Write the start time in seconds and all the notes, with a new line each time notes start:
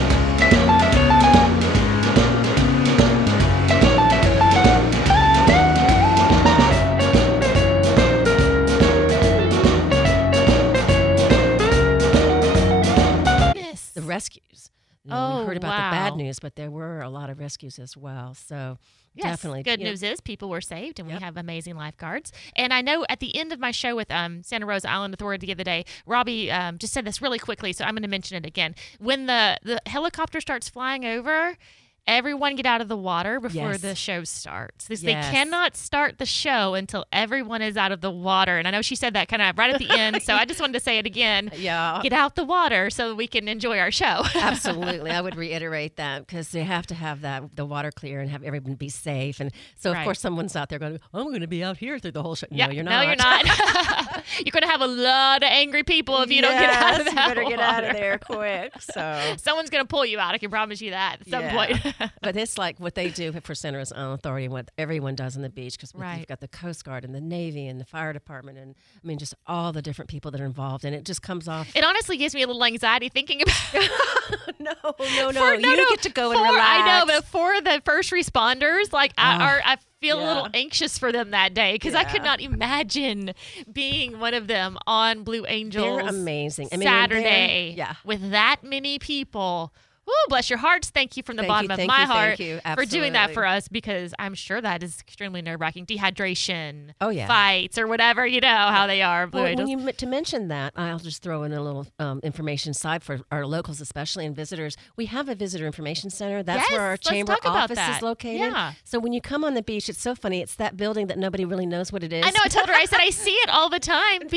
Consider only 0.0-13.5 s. Already playing: C2
0.10 C#2 C#3 G#3, kick, snare, ride
0.38 E5, snare, ride
0.51 F2 C#3 A#3 C#5, kick, snare, ride
0.69 A5
0.79 C#3 G#3 E5, snare, ride
0.92 C#2 C#3 B3, kick, snare, ride
0.97 C#5
1.10 A5
1.20 G#5, snare, ride
1.33 F2 C#3 A#3, kick, snare, ride
1.61 C#3 G#3, snare, ride
1.75 G#2 C#3 G#3, kick, snare, ride
2.03 snare, ride
2.16 A#2 C#3 A#3, kick, snare, ride
2.44 C#3 G#3, snare, ride
2.57 C#3 B3, kick, snare, ride
2.85 snare, ride
2.98 B2 C#3 A#3, kick, snare, ride
3.26 G#2 C#3 G#3, snare, ride
3.40 F#1 F#2 C#3, kick, snare, ride
3.68 E5, snare, ride
3.81 A#1 F#2 D#3 C#5, kick, snare, ride
3.98 A5
4.09 F#2 C#3 E5, snare, ride
4.23 F#1 F#2 E3 C#5, kick, snare, ride
4.41 A5
4.51 snare, ride
4.56 F#5
4.64 A#1 F#2 D#3, kick, snare, ride
4.92 F#2 C#3, snare, ride
5.05 C#2 F#2 C#3, kick, snare, ride
5.10 A5
5.22 A5
5.34 snare, ride
5.47 D#2 F#2 D#3 F#5, kick, snare, ride
5.75 F#2 C#3, snare, ride
5.89 F#2 E3, kick, snare, ride
6.04 A5
6.17 snare, ride
6.30 E2 F#2 D#3, kick, snare
6.45 A#5, snare
6.57 C#2 F#2 C#3 C#5, snare
6.71 F#1 F#2 C#3 E5, kick, snare, closed hi-hat
6.99 C#5, snare, closed hi-hat
7.13 A#1 F#2 D#3, kick, snare, closed hi-hat
7.41 F#2 C#3 C5, snare, closed hi-hat
7.55 F#1 F#2 E3 C#5, kick, snare, closed hi-hat
7.83 snare, closed hi-hat
7.96 A#1 F#2 D#3 C5, kick, snare, closed hi-hat
8.25 F#2 C#3 A#4, snare, closed hi-hat
8.38 C#2 F#2 C#3, kick, snare, closed hi-hat
8.67 snare, closed hi-hat
8.80 D#2 F#2 D#3 C#5, kick, snare, closed hi-hat
9.09 F#2 C#3 E5, snare, closed hi-hat
9.22 F#2 E3, kick, snare, closed hi-hat
9.39 A4
9.51 F#4, snare, closed hi-hat
9.64 E2 F#2 D#3, kick, snare, closed hi-hat
9.91 C#2 F#2 C#3 C#5, snare, closed hi-hat
10.05 F#1 F#2 C#3 E5, kick, snare, closed hi-hat
10.33 C#5, snare, closed hi-hat
10.47 A#1 F#2 D#3, kick, snare, closed hi-hat
10.74 F#2 C#3 C5, snare, closed hi-hat
10.88 F#1 F#2 E3 C#5, kick, snare, closed hi-hat
11.17 snare, closed hi-hat
11.30 A#1 F#2 D#3 C5, kick, snare, closed hi-hat
11.58 F#2 C#3 A#4, snare, closed hi-hat
11.71 C#2 F#2 C#3, kick, snare, closed hi-hat
11.99 snare, closed hi-hat
12.13 D#2 F#2 D#3 D#5, kick, snare, closed hi-hat
12.29 F#5
12.41 F#2 C#3 D#5, snare, closed hi-hat
12.54 F#2 E3 D#5, kick, snare, closed hi-hat
12.71 F#5
12.83 F#5, snare, closed hi-hat
12.96 E2 F#2 D#3, kick, snare, closed hi-hat
13.25 C#2 F#2 C#3 F#5, snare, closed hi-hat
13.38 C#2 C#3 G#3 F5, kick, snare, closed hi-hat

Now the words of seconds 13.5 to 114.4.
goodness. The rescues. You know, Oh, we heard oh, about the bad news, but there were a lot of rescues as well. So Yes, definitely, Good news is people were saved, and Yep. we have amazing lifeguards. And I know at the end of my show with um, Santa Rosa Island Authority the other day, Robbie um, just said this really quickly, so I'm going to mention it again. When the the helicopter starts flying over. Everyone get out of the water before Yes. the show starts. This- Yes. They cannot start the show until everyone is out of the water. And I know she said that kind of right at the end, so I just wanted to say it again. Yeah. Get out the water so we can enjoy our show. Absolutely, I would reiterate that because they have to have that the water clear and have everyone be safe. And so, of Right. course, someone's out there going, "I'm going to be out here through the whole show." Yeah, no, you're not. No, you're not. you're going to have a lot of angry people if you don't get out of Yes, that You better get out of there quick. So, Someone's going to pull you out. I can promise you that at some Yeah. point. but it's like what they do for Center Island Authority and what everyone does on the beach because Right. you've got the Coast Guard and the Navy and the fire department and I mean just all the different people that are involved and it just comes off. it honestly gives me a little anxiety thinking about no, no, no, for- you get to go and relax. I know, but for the first responders, like I, Oh, are, I feel a little anxious for them that day because I could not imagine being one of them on Blue Angels. They're amazing. I mean, Saturday, yeah. with that many people. Ooh, bless your hearts. Thank you from the Thank bottom you, of my you, thank heart for doing that for us because I'm sure that is extremely nerve wracking. Dehydration, Oh, yeah. fights, or whatever, you know how they are. Blue Well, when you to mention that, I'll just throw in a little um, information side for our locals, especially and visitors. We have a visitor information center. That's Yes, where our chamber office that. is located. Yeah. So when you come on the beach, it's so funny. It's that building that nobody really knows what it is. I know. I told her. I said I see it all the time.